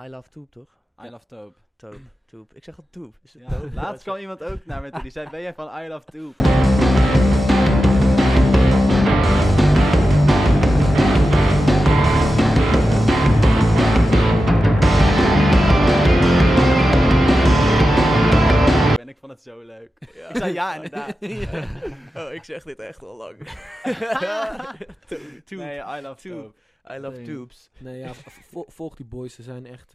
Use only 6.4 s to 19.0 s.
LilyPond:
<<
  \new Staff \with { instrumentName = "Overdriven electric guitar" } { \time 4/4 \key g \dorian \tempo 4 = 172 r1 | r1 | r1 | r1 |
r1 | r1 | r8 <g' g''>16 <a' a''>8. <f' f''>8 <e' e''>8 <d' d''>8 <d' d''>8 <f' f''>8~ | <f' f''>8 <c' c''>8 <c' c''>8 <d' d''>8 <c' c''>4. r8 |
r8 <g' g''>16 <a' a''>8. <f' f''>8 <e' e''>8 <d' d''>8 <a' a''>8 <g' g''>8 | }
  \new Staff \with { instrumentName = "Distorted electric guitar" } { \clef bass \time 4/4 \key g \dorian <c g c'>8 <c g>8 <c g>8 <c g c'>8 <c g>8 <c g>8 <c g c'>8 <c g>8 | <c g>8 <c g>8 <c g c'>8 <c g>8 <c g c'>8 <c g>8 <c g>8 <g, d g>8 | <g, d g>8 <g, d>8 <g, d>8 <g, d g>8 <g, d>8 <g, d>8 <g, d g>8 <g, d>8 | <g, d>8 <g, d>8 <g, d g>8 <g, d>8 <g, d g>8 <g, d>8 <g, d>8 <d, a, d>8 |
<d, a, d>8 <d, a,>8 <d, a,>8 <d, a, d>8 <d, a,>8 <d, a,>8 <d, a, d>8 <d, a,>8 | <a, e a>8 <a, e>8 <a, e a>8 <a, e>8 <a, e a>8 <a, e>8 <a, e>8 <a, e>8 | <g, d g>8 <g, d g>8 <g, d g>8 <g, d g>8 <g, d g>8 <g, d g>8 <g, d g>8 <f, c f>8 | <f, c f>8 <f, c f>8 <f, c f>8 <f, c f>8 <f, c f>8 <f, c f>8 <f, c f>8 <d, a, d>8 |
<d, a, d>8 <d, a, d>8 <d, a, d>8 <d, a, d>8 <d, a, d>8 <d, a, d>8 <d, a, d>8 <d, a, d>8 | }
  \new Staff \with { instrumentName = "Overdriven electric guitar" } { \clef bass \time 4/4 \key g \dorian <c g c'>8 <c g>8 <c g>8 <c g c'>8 <c g>8 <c g>8 <c g c'>8 <c g>8 | <c g>8 <c g>8 <c g c'>8 <c g>8 <c g c'>8 <c g>8 <c g>8 <g, d g>8 | <g, d g>8 <g, d>8 <g, d>8 <g, d g>8 <g, d>8 <g, d>8 <g, d g>8 <g, d>8 | <g, d>8 <g, d>8 <g, d g>8 <g, d>8 <g, d g>8 <g, d>8 <g, d>8 <d, a, d>8 |
<d, a, d>8 <d, a,>8 <d, a,>8 <d, a, d>8 <d, a,>8 <d, a,>8 <d, a, d>8 <d, a,>8 | <a, e a>8 <a, e>8 <a, e a>8 <a, e>8 <a, e a>8 <a, e>8 <a, e>8 <a, e>8 | <g, d g>8 <g, d g>8 <g, d g>8 <g, d g>8 <g, d g>8 <g, d g>8 <g, d g>8 <f, c f>8 | <f, c f>8 <f, c f>8 <f, c f>8 <f, c f>8 <f, c f>8 <f, c f>8 <f, c f>8 <d, a, d>8 |
<d, a, d>8 <d, a, d>8 <d, a, d>8 <d, a, d>8 <d, a, d>8 <d, a, d>8 <d, a, d>8 <d, a, d>8 | }
  \new Staff \with { instrumentName = "Picked electric bass" } { \clef bass \time 4/4 \key g \dorian c,8 c,8 c,4 c,4 c,8 c,8 | c,8 c,8 c,4 c,4 f,,8 g,,8 | g,,8 g,,8 g,,4 g,,4 g,,8 g,,8 | g,,8 g,,8 g,,4 g,,4 g,,8 d,,8 |
d,,8 d,,8 d,,4 d,,4 d,,8 g,,8 | a,,8 a,,8 a,,4 a,,4 a,,8 a,,8 | g,,4 d,,8 d,8 g,,8 g,,8 d,8 f,,8 | f,,4 c,8 c,8 f,,8 f,,8 c,8 d,,8 |
d,,4 a,,8 a,,8 d,,8 d,,8 a,,8 a,,8 | }
  \new DrumStaff \with { instrumentName = "Drums" } \drummode { \time 4/4 <hho bd>8 hho8 <hho sn>8 <hho bd>8 <hho bd>8 hho8 <hho sn>8 <hho bd>8 | <hho bd>8 hho8 <hho sn>8 <hho bd>8 <hho bd>8 hho8 sn8 tomfh8 | hho8 hho8 <hho sn>8 <hho bd>8 <hho bd>8 hho8 <hho sn>8 <hho bd>8 | <hho bd>8 hho8 <hho sn>8 <hho bd>8 <hho bd>8 hho8 <hho sn>8 <hho bd>8 |
hho8 hho8 <hho sn>8 <hho bd>8 <hho bd>8 hho8 <hho sn>8 <hho bd>8 | <hho bd>8 hho8 <hho sn>8 <hho bd>8 <bd sn>4 toml8 tomfh8 | <cymc bd>8 bd8 <cymc sn>4 <cymc bd>8 bd8 <cymc sn>8 bd8 | cymc8 bd8 <cymc sn>4 <cymc bd>8 bd8 <cymc sn>8 <cymc bd>8 |
cymc8 bd8 <cymc sn>4 <cymc bd>8 bd8 <cymc sn>4 | }
>>